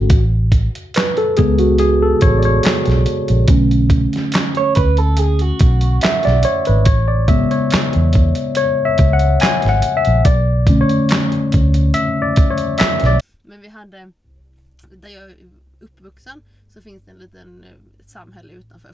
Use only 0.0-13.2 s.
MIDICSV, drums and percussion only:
0, 0, Header, 1, 2, 480
1, 0, Start_track
1, 0, Key_signature, 3, "major"
1, 0, Tempo, 845070
1, 60, Time_signature, 4, 2, 24, 8
1, 7503, End_track
2, 0, Start_track
2, 0, Title_t, "Drums"
2, 55, Note_on_c, 9, 42, 89
2, 57, Note_on_c, 9, 36, 111
2, 112, Note_off_c, 9, 42, 0
2, 114, Note_off_c, 9, 36, 0
2, 294, Note_on_c, 9, 36, 78
2, 295, Note_on_c, 9, 42, 71
2, 351, Note_off_c, 9, 36, 0
2, 352, Note_off_c, 9, 42, 0
2, 427, Note_on_c, 9, 42, 42
2, 484, Note_off_c, 9, 42, 0
2, 536, Note_on_c, 9, 42, 75
2, 551, Note_on_c, 9, 39, 97
2, 554, Note_on_c, 9, 38, 116
2, 592, Note_off_c, 9, 42, 0
2, 608, Note_off_c, 9, 39, 0
2, 611, Note_off_c, 9, 38, 0
2, 663, Note_on_c, 9, 42, 34
2, 720, Note_off_c, 9, 42, 0
2, 776, Note_on_c, 9, 42, 60
2, 788, Note_on_c, 9, 36, 84
2, 833, Note_off_c, 9, 42, 0
2, 845, Note_off_c, 9, 36, 0
2, 900, Note_on_c, 9, 42, 42
2, 957, Note_off_c, 9, 42, 0
2, 1013, Note_on_c, 9, 42, 73
2, 1070, Note_off_c, 9, 42, 0
2, 1255, Note_on_c, 9, 42, 63
2, 1263, Note_on_c, 9, 36, 83
2, 1312, Note_off_c, 9, 42, 0
2, 1320, Note_off_c, 9, 36, 0
2, 1377, Note_on_c, 9, 42, 39
2, 1434, Note_off_c, 9, 42, 0
2, 1495, Note_on_c, 9, 42, 83
2, 1511, Note_on_c, 9, 39, 80
2, 1513, Note_on_c, 9, 38, 107
2, 1552, Note_off_c, 9, 42, 0
2, 1568, Note_off_c, 9, 39, 0
2, 1570, Note_off_c, 9, 38, 0
2, 1621, Note_on_c, 9, 42, 34
2, 1645, Note_on_c, 9, 38, 34
2, 1678, Note_off_c, 9, 42, 0
2, 1702, Note_off_c, 9, 38, 0
2, 1737, Note_on_c, 9, 42, 70
2, 1794, Note_off_c, 9, 42, 0
2, 1864, Note_on_c, 9, 42, 44
2, 1921, Note_off_c, 9, 42, 0
2, 1974, Note_on_c, 9, 42, 86
2, 1978, Note_on_c, 9, 36, 114
2, 2031, Note_off_c, 9, 42, 0
2, 2035, Note_off_c, 9, 36, 0
2, 2108, Note_on_c, 9, 42, 33
2, 2165, Note_off_c, 9, 42, 0
2, 2214, Note_on_c, 9, 36, 92
2, 2216, Note_on_c, 9, 42, 64
2, 2271, Note_off_c, 9, 36, 0
2, 2273, Note_off_c, 9, 42, 0
2, 2346, Note_on_c, 9, 42, 37
2, 2362, Note_on_c, 9, 38, 28
2, 2403, Note_off_c, 9, 42, 0
2, 2419, Note_off_c, 9, 38, 0
2, 2454, Note_on_c, 9, 42, 74
2, 2469, Note_on_c, 9, 39, 89
2, 2472, Note_on_c, 9, 38, 117
2, 2510, Note_off_c, 9, 42, 0
2, 2526, Note_off_c, 9, 39, 0
2, 2529, Note_off_c, 9, 38, 0
2, 2583, Note_on_c, 9, 42, 33
2, 2640, Note_off_c, 9, 42, 0
2, 2699, Note_on_c, 9, 42, 65
2, 2710, Note_on_c, 9, 36, 86
2, 2756, Note_off_c, 9, 42, 0
2, 2767, Note_off_c, 9, 36, 0
2, 2823, Note_on_c, 9, 42, 44
2, 2880, Note_off_c, 9, 42, 0
2, 2935, Note_on_c, 9, 42, 72
2, 2992, Note_off_c, 9, 42, 0
2, 3062, Note_on_c, 9, 42, 35
2, 3119, Note_off_c, 9, 42, 0
2, 3178, Note_on_c, 9, 42, 63
2, 3185, Note_on_c, 9, 36, 94
2, 3235, Note_off_c, 9, 42, 0
2, 3241, Note_off_c, 9, 36, 0
2, 3300, Note_on_c, 9, 42, 41
2, 3357, Note_off_c, 9, 42, 0
2, 3416, Note_on_c, 9, 42, 81
2, 3431, Note_on_c, 9, 39, 80
2, 3434, Note_on_c, 9, 38, 100
2, 3472, Note_off_c, 9, 42, 0
2, 3488, Note_off_c, 9, 39, 0
2, 3491, Note_off_c, 9, 38, 0
2, 3539, Note_on_c, 9, 42, 29
2, 3562, Note_on_c, 9, 38, 31
2, 3595, Note_off_c, 9, 42, 0
2, 3619, Note_off_c, 9, 38, 0
2, 3651, Note_on_c, 9, 42, 75
2, 3708, Note_off_c, 9, 42, 0
2, 3779, Note_on_c, 9, 42, 46
2, 3835, Note_off_c, 9, 42, 0
2, 3893, Note_on_c, 9, 42, 86
2, 3898, Note_on_c, 9, 36, 120
2, 3950, Note_off_c, 9, 42, 0
2, 3955, Note_off_c, 9, 36, 0
2, 4135, Note_on_c, 9, 36, 89
2, 4135, Note_on_c, 9, 42, 62
2, 4192, Note_off_c, 9, 36, 0
2, 4192, Note_off_c, 9, 42, 0
2, 4265, Note_on_c, 9, 42, 36
2, 4322, Note_off_c, 9, 42, 0
2, 4376, Note_on_c, 9, 42, 79
2, 4392, Note_on_c, 9, 39, 87
2, 4395, Note_on_c, 9, 38, 118
2, 4433, Note_off_c, 9, 42, 0
2, 4449, Note_off_c, 9, 39, 0
2, 4451, Note_off_c, 9, 38, 0
2, 4504, Note_on_c, 9, 42, 36
2, 4561, Note_off_c, 9, 42, 0
2, 4616, Note_on_c, 9, 42, 72
2, 4631, Note_on_c, 9, 36, 83
2, 4673, Note_off_c, 9, 42, 0
2, 4688, Note_off_c, 9, 36, 0
2, 4743, Note_on_c, 9, 42, 45
2, 4800, Note_off_c, 9, 42, 0
2, 4856, Note_on_c, 9, 42, 76
2, 4913, Note_off_c, 9, 42, 0
2, 5099, Note_on_c, 9, 42, 65
2, 5106, Note_on_c, 9, 36, 90
2, 5156, Note_off_c, 9, 42, 0
2, 5163, Note_off_c, 9, 36, 0
2, 5222, Note_on_c, 9, 42, 43
2, 5279, Note_off_c, 9, 42, 0
2, 5339, Note_on_c, 9, 42, 69
2, 5354, Note_on_c, 9, 39, 81
2, 5357, Note_on_c, 9, 38, 98
2, 5396, Note_off_c, 9, 42, 0
2, 5411, Note_off_c, 9, 39, 0
2, 5414, Note_off_c, 9, 38, 0
2, 5465, Note_on_c, 9, 42, 32
2, 5489, Note_on_c, 9, 38, 32
2, 5522, Note_off_c, 9, 42, 0
2, 5546, Note_off_c, 9, 38, 0
2, 5579, Note_on_c, 9, 42, 76
2, 5636, Note_off_c, 9, 42, 0
2, 5707, Note_on_c, 9, 42, 40
2, 5763, Note_off_c, 9, 42, 0
2, 5821, Note_on_c, 9, 42, 82
2, 5823, Note_on_c, 9, 36, 113
2, 5878, Note_off_c, 9, 42, 0
2, 5880, Note_off_c, 9, 36, 0
2, 6059, Note_on_c, 9, 36, 91
2, 6060, Note_on_c, 9, 42, 69
2, 6116, Note_off_c, 9, 36, 0
2, 6116, Note_off_c, 9, 42, 0
2, 6188, Note_on_c, 9, 42, 40
2, 6244, Note_off_c, 9, 42, 0
2, 6298, Note_on_c, 9, 42, 77
2, 6314, Note_on_c, 9, 39, 96
2, 6317, Note_on_c, 9, 38, 116
2, 6355, Note_off_c, 9, 42, 0
2, 6371, Note_off_c, 9, 39, 0
2, 6374, Note_off_c, 9, 38, 0
2, 6429, Note_on_c, 9, 42, 33
2, 6486, Note_off_c, 9, 42, 0
2, 6544, Note_on_c, 9, 42, 64
2, 6555, Note_on_c, 9, 36, 80
2, 6601, Note_off_c, 9, 42, 0
2, 6612, Note_off_c, 9, 36, 0
2, 6669, Note_on_c, 9, 42, 44
2, 6725, Note_off_c, 9, 42, 0
2, 6781, Note_on_c, 9, 42, 76
2, 6838, Note_off_c, 9, 42, 0
2, 7021, Note_on_c, 9, 42, 71
2, 7028, Note_on_c, 9, 36, 97
2, 7078, Note_off_c, 9, 42, 0
2, 7085, Note_off_c, 9, 36, 0
2, 7143, Note_on_c, 9, 42, 43
2, 7200, Note_off_c, 9, 42, 0
2, 7258, Note_on_c, 9, 42, 70
2, 7273, Note_on_c, 9, 39, 90
2, 7276, Note_on_c, 9, 38, 104
2, 7314, Note_off_c, 9, 42, 0
2, 7330, Note_off_c, 9, 39, 0
2, 7333, Note_off_c, 9, 38, 0
2, 7382, Note_on_c, 9, 42, 33
2, 7406, Note_on_c, 9, 38, 33
2, 7439, Note_off_c, 9, 42, 0
2, 7463, Note_off_c, 9, 38, 0
2, 7503, End_track
0, 0, End_of_file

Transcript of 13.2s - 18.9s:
Men vi hade där jag är uppvuxen så finns det en liten eh, samhälle utanför.